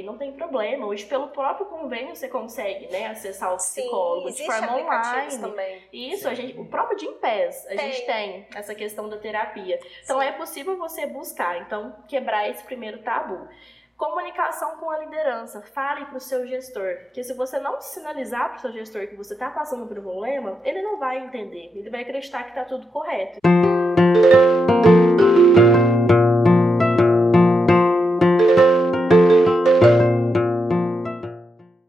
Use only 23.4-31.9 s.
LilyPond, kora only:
<<
  \new Staff \with { instrumentName = "Kora" } { \time 12/8 \key f \major \tempo 4. = 113 c''8 g'4. r4. bes4. r4 | f''8 c''4. r4. e''4. r4 | c''4. r2 bes'4. r4 | f''8 c''4. r4. e''4. r4 | }
  \new Staff \with { instrumentName = "Kora" } { \clef bass \time 12/8 \key f \major f4 r8 f4 c'4 r8 f4 c'4 | bes,4 r8 bes,4 f4 r8 bes,4 f4 | f4 r8 f4 c'4 r8 f4 c'4 | bes,4 r8 bes,4 f4 r8 bes,4 f4 | }
>>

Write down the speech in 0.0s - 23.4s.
Não tem problema. Hoje, pelo próprio convênio, você consegue, né, acessar o psicólogo Sim, de forma online. Também. Isso, Sim. a gente, o próprio Gimpass, a tem. gente tem essa questão da terapia. Então Sim. é possível você buscar, então, quebrar esse primeiro tabu. Comunicação com a liderança. Fale para o seu gestor. Porque se você não sinalizar para o seu gestor que você está passando por um problema, ele não vai entender. Ele vai acreditar que está tudo correto.